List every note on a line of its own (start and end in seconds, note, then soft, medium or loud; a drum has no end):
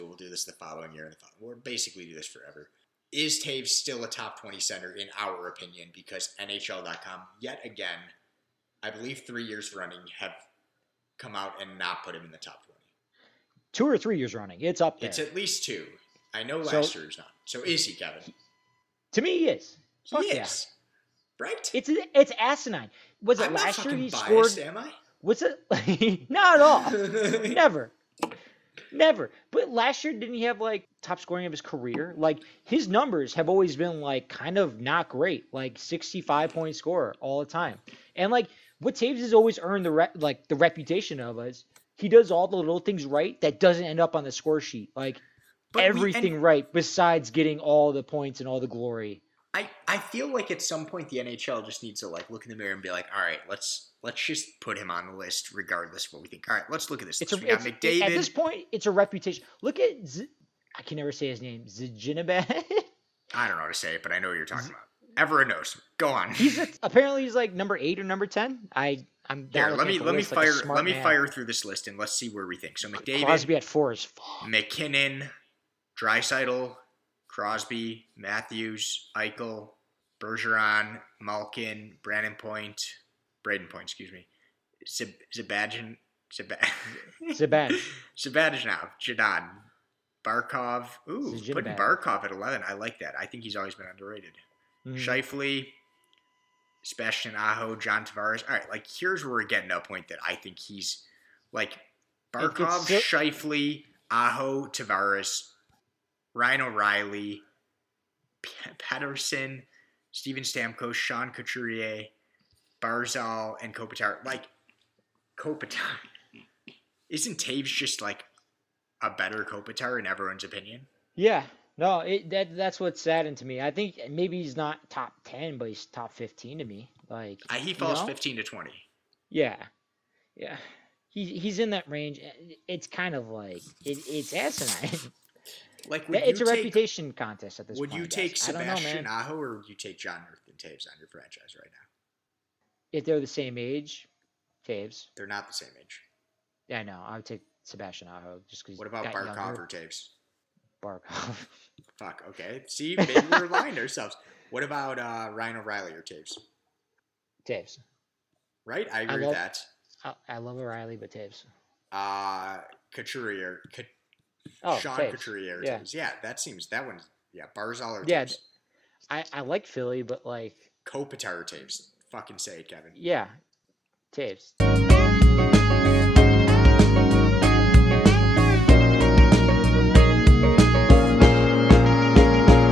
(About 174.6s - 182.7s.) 174.60 174.81 G#1 loud
174.60 176.17 G#2 medium
174.60 180.86 F#3 medium
174.60 178.65 G#3 medium
174.60 176.12 C#4 medium
174.60 178.65 C#4 medium
174.60 174.73 D#4 medium
174.60 174.74 F#4 medium
174.60 176.12 F#4 medium
174.60 176.13 G#4 medium
174.60 174.93 A#4 medium
174.60 174.74 C#5 medium
174.60 176.13 D#5 medium
174.76 closed hi-hat medium
174.89 175.13 G#1 medium
174.89 175.09 D#4 medium
174.89 175.07 F#4 medium
174.89 175.52 G#4 medium
174.89 175.06 C#5 loud
174.89 kick medium
174.89 closed hi-hat medium
175.07 muted clean electric guitar stroke soft
175.21 175.44 A#1 medium
175.21 muted clean electric guitar stroke soft
175.21 kick medium
175.21 closed hi-hat medium
175.38 175.52 D#4 soft
175.38 175.52 F#4 medium
175.38 175.51 C#5 medium
175.53 175.76 G#1 loud
175.53 176.18 G#4 medium
175.53 snare loud
175.53 closed hi-hat medium
175.70 175.83 D#4 soft
175.70 175.83 F#4 medium
175.70 175.83 C#5 medium
175.84 176.08 G1 medium
175.84 176.04 D#4 medium
175.84 176.02 F#4 medium
175.84 176.01 C#5 medium
175.84 open hi-hat medium
176.02 muted clean electric guitar stroke medium
176.02 closed hi-hat soft
176.15 176.39 G#1 loud
176.15 177.07 G#2 medium
176.15 178.65 C#4 medium
176.15 176.35 D#4 medium
176.15 178.65 F#4 medium
176.15 176.36 F#4 medium
176.15 178.65 G#4 medium
176.15 176.48 C5 loud
176.15 176.36 C#5 medium
176.15 178.66 D#5 medium
176.15 kick loud
176.15 closed hi-hat medium
176.48 176.71 G#1 medium
176.48 176.63 D#4 medium
176.48 176.63 F#4 medium
176.48 177.46 A#4 medium
176.48 176.63 C#5 medium
176.48 closed hi-hat medium
176.65 176.78 D#4 soft
176.65 176.78 F#4 medium
176.65 176.77 C#5 medium
176.65 kick medium
176.79 177.03 G#1 medium
176.79 muted clean electric guitar stroke soft
176.79 snare loud
176.79 closed hi-hat medium
176.96 177.09 D#4 medium
176.96 177.10 F#4 medium
176.96 177.11 C#5 medium
177.11 177.34 G#1 medium
177.11 177.26 D#4 medium
177.11 177.26 F#4 medium
177.11 177.27 C#5 medium
177.11 closed hi-hat medium
177.28 muted clean electric guitar stroke soft
177.42 177.66 G#1 medium
177.42 177.61 D#4 loud
177.42 177.60 F#4 medium
177.42 178.05 G#4 medium
177.42 177.58 C#5 medium
177.42 closed hi-hat medium
177.59 muted clean electric guitar stroke soft
177.74 177.97 A#1 medium
177.74 muted clean electric guitar stroke soft
177.74 kick medium
177.74 closed hi-hat medium
177.91 178.05 D#4 medium
177.91 178.04 F#4 medium
177.91 178.04 C#5 medium
178.06 178.28 G#1 loud
178.06 178.56 G#4 medium
178.06 snare loud
178.06 closed hi-hat medium
178.23 muted clean electric guitar stroke soft
178.36 178.60 A1 medium
178.36 178.56 D#4 medium
178.36 178.54 F#4 medium
178.36 178.53 C#5 medium
178.36 open hi-hat medium
178.54 178.71 F#4 medium
178.54 muted clean electric guitar stroke soft
178.68 178.92 A#1 loud
178.68 179.60 A#2 medium
178.68 182.72 A#3 medium
178.68 180.86 C#4 medium
178.68 178.88 D#4 medium
178.68 180.88 D#4 medium
178.68 180.86 F#4 medium
178.68 178.88 A#4 medium
178.68 180.86 A#4 medium
178.68 179.01 C5 loud
178.68 178.88 C#5 medium
178.68 180.87 D#5 medium
178.68 kick loud
178.68 closed hi-hat medium
179.00 179.23 A#1 medium
179.00 179.15 D#4 medium
179.00 179.16 A#4 medium
179.00 179.99 A#4 medium
179.00 179.16 C#5 medium
179.00 closed hi-hat medium
179.17 179.31 D#4 medium
179.17 179.31 A#4 medium
179.17 179.30 C#5 medium
179.17 kick medium
179.32 179.55 A#1 medium
179.32 muted clean electric guitar stroke soft
179.32 snare loud
179.32 closed hi-hat medium
179.49 179.62 D#4 medium
179.49 179.63 A#4 medium
179.49 179.63 C#5 medium
179.63 179.86 A#1 medium
179.63 179.78 D#4 medium
179.63 179.79 A#4 medium
179.63 179.79 C#5 medium
179.63 closed hi-hat medium
179.81 muted clean electric guitar stroke soft
179.95 180.18 A#1 loud
179.95 180.14 D#4 medium
179.95 180.58 G#4 medium
179.95 180.12 A#4 medium
179.95 180.11 C#5 loud
179.95 kick medium
179.95 closed hi-hat medium
180.12 muted clean electric guitar stroke soft
180.26 180.50 C2 medium
180.26 muted clean electric guitar stroke soft
180.26 kick medium
180.26 closed hi-hat medium
180.43 180.56 D#4 medium
180.43 180.57 A#4 medium
180.43 180.56 C#5 medium
180.57 180.81 A#1 loud
180.57 181.24 G#4 medium
180.57 muted clean electric guitar stroke soft
180.57 snare loud
180.57 closed hi-hat medium
180.75 180.88 D#4 medium
180.75 180.88 A#4 medium
180.75 180.88 C#5 medium
180.89 181.13 A#1 medium
180.89 181.19 A#2 medium
180.89 182.72 G#3 medium
180.89 181.19 C#4 medium
180.89 182.72 C#4 medium
180.89 181.08 F4 medium
180.89 181.06 G#4 medium
180.89 181.20 G#4 medium
180.89 181.21 A#4 medium
180.89 181.05 C#5 medium
180.89 181.21 F5 medium
180.89 kick loud
180.89 open hi-hat medium
181.06 muted clean electric guitar stroke medium
181.06 closed hi-hat soft
181.20 181.44 A#1 loud
181.20 181.44 A#2 loud
181.20 181.43 C#4 loud
181.20 181.43 F4 medium
181.20 181.43 G#4 medium
181.20 181.44 G#4 loud
181.20 181.44 A#4 loud
181.20 181.85 C5 medium
181.20 181.44 C#5 medium
181.20 181.44 F5 loud
181.20 kick loud
181.20 snare loud
181.20 crash medium
181.69 181.91 A#1 loud
181.69 181.92 A#2 loud
181.69 181.91 C#4 loud
181.69 181.92 F4 loud
181.69 181.91 G#4 loud
181.69 181.92 A#4 loud
181.69 181.91 C#5 loud
181.69 181.92 F5 loud
181.69 kick loud
181.69 snare loud
181.86 182.15 A#4 medium
182.15 182.38 A#1 loud
182.15 182.39 A#2 loud
182.15 182.38 C#4 medium
182.15 182.38 F4 medium
182.15 182.38 G#4 medium
182.15 182.38 G#4 loud
182.15 182.39 A#4 loud
182.15 182.72 A#4 medium
182.15 182.39 C#5 loud
182.15 182.39 F5 loud
182.15 kick loud
182.15 snare loud
182.47 182.70 A#1 loud
182.47 182.70 A#2 loud
182.47 182.69 C#4 loud
182.47 182.69 F4 loud
182.47 182.70 G#4 loud
182.47 182.70 A#4 loud
182.47 182.70 C#5 loud
182.47 182.71 F5 loud
182.47 kick loud
182.47 snare loud